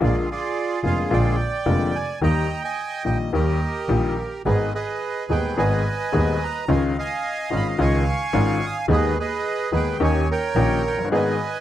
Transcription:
0.00 A#1 A#2 D3 G#3 A#3 F4 G#4
0.04 D5
0.31 F4 G#4 D5
0.83 F1 F2 D3 G#3 A#3 F4 F5
1.10 A#1 A#2 D3 G#3 A#3 F4 D5 G5
1.66 F1 F2 D3 G#3 A#3 F4
1.95 G#5
2.21 D#2 D#3 G3 A#3 G4 D#5 G5 A#5
2.64 D#5 G#5
3.05 A#1 A#2 D#3 G3 A#3 G4 G5
3.33 D#2 D#3 G3 A#3 G4 A#4 D#5
3.89 A#1 A#2 D#3 G3 A#3 G4
4.45 G#1 G#2 D#3 G#3 B3 D#4 G#4 B4 D#5
4.75 G#4 B4 D#5
5.30 D#1 D#2 D#3 G#3 B3 D#4 G#4 G5
5.57 G#1 G#2 D#3 G#3 B3 D#4 G#4 B4 D#5 G#5
6.12 D#1 D#2 D#3 G#3 B3 D#4 G#4
6.44 A#5
6.68 C#2 C#3 D#3 G#3 C#4 D#4 F4 D#5 F5 G#5
6.98 D#5 F5 G#5
7.50 G#1 G#2 D#3 G#3 C#4 D#4 F4
7.56 B5
7.78 C#2 C#3 D#3 G#3 C#4 D#4 F4 F5 G#5
7.83 C#6
8.33 G#1 G#2 D#3 G#3 C#4 D#4 F4
8.66 D#6
8.88 D#2 D#3 G#3 B3 D#4 G#4 B4
8.93 D#5
9.20 G#4 B4 D#5
9.72 D#2 D#3 G#3 B3 D#4 G#4
9.76 G5
10.00 D#2 D#3 A#3 C#4 D#4 G4 C#5
10.04 G#5
10.31 A#4 C#5 G5
10.55 A#1 A#2 D#3 A#3 C#4 D#4 G4
10.87 F1 G5
10.98 F#1
11.05 G1
11.11 G#1 G#2 D#3 G#3 B3 D#4 G#4 B4 D#5 G#5

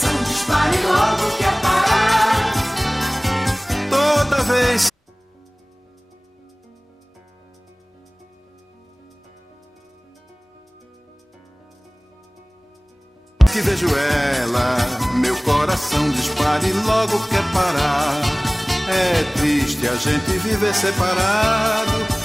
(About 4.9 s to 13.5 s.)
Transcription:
5.07 F#2 F#4 D#5 D#6, shaker
5.20 shaker
5.34 C#4
5.46 shaker
5.58 F#4, shaker
5.71 shaker
5.86 C#4
5.98 shaker
6.11 F#4, shaker
6.24 shaker
6.38 C#4
6.49 shaker
6.63 A#3, shaker
6.76 shaker
6.89 C#4
7.01 shaker
7.15 F#2 F#4, shaker
7.28 shaker
7.41 C#4
7.54 shaker
7.67 F#4, shaker
7.80 shaker
7.94 C#4
8.06 shaker
8.19 F#4, shaker
8.33 shaker
8.47 C#4
8.58 shaker
8.72 A#3
8.84 shaker
8.89 shaker
8.93 shaker
8.98 C#4
9.11 shaker
9.24 F#2 F#4, shaker
9.37 shaker
9.51 D#4
9.63 shaker
9.76 F#4, shaker
9.80 shaker
9.84 shaker
9.89 shaker
9.93 shaker
9.98 shaker
10.03 C#4
10.15 D#4, shaker
10.28 F#4, shaker
10.42 shaker
10.55 D#4
10.67 shaker
10.80 B3, shaker
10.94 shaker
11.07 D#4
11.19 shaker
11.32 F#2 F#4, shaker
11.45 shaker
11.60 D#4
11.71 shaker
11.75 shaker
11.78 shaker
11.81 shaker
11.84 F#4, shaker
11.87 shaker
11.94 shaker
11.97 shaker
12.00 shaker
12.03 shaker
12.06 shaker
12.08 D#4, shaker
12.23 shaker
12.36 F#4, shaker
12.50 shaker
12.63 D#4
12.75 shaker
12.88 B3, shaker
13.01 shaker
13.16 D#4
13.27 shaker
13.40 F#2, kick, shaker

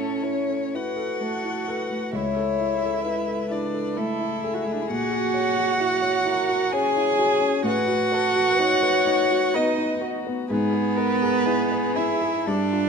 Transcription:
Already playing: A2 C#4 E4 A4 C#5
0.22 E4 C#5
0.49 A4
0.74 E4 F#4 B4 F#5
0.96 A4
1.20 A3 A4
1.44 E4
1.68 A4 B4
1.90 A3
2.12 C#2 E4 C#5 E5
2.36 A4
2.60 E4
2.83 A4
3.04 E4 B4
3.27 A4
3.50 D4 E4 D5
3.74 A4
3.96 A3 E4 A4 E5
4.20 E4
4.44 G#4 A4
4.54 F#4
4.63 A3 E4
4.72 D4
4.81 E4
4.90 A#2 F#4 F#5
5.11 F#4
5.34 C#5
5.57 F#4
5.80 E4 F#4
6.02 C#5
6.25 E4 A#4
6.49 F#4
6.72 C#4 G#4 C#5 G#5
6.96 E4
7.19 F#4
7.41 C#4
7.63 A2 F#4 B4 F#5
7.88 F#4
8.12 A4 B4
8.36 F#4
8.59 D#4 C#5
8.82 B4
9.07 D#4
9.31 F#4
9.54 B3 D#4 B4 D#5
9.77 D#4
10.00 F#4
10.27 B3
10.49 G#2 B3 G#4 B4
10.74 G#4
10.97 A#4 B4
11.22 G#4
11.46 E4 G#4
11.71 B4
11.95 E4 E5
12.22 G#4
12.45 G2 D4 A4 D5
12.73 F4

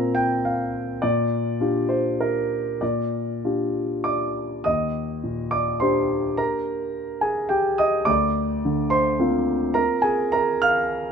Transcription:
Already playing: A#2 C4 F4 A#4 A#5
0.15 G5
0.45 F5
1.02 A#2 D5
1.60 D4 F4 G4
1.89 C5
2.21 A#4
2.81 A#2 D5
3.44 D4 F4 G4
4.04 D5 D6
4.64 D#2 D#5 D#6
5.24 A#2
5.51 D5 D6
5.80 A#3 D4 G4 C5 C6
6.37 A#4 A#5
7.21 G#4 G#5
7.49 G4 G5
7.78 D#5 D#6
8.05 D2 D5 D6
8.65 D3
8.90 C5 C6
9.19 A#3 C4 F4
9.74 A#4 A#5
10.02 G#4 G#5
10.32 A#4 A#5
10.62 F5 F6

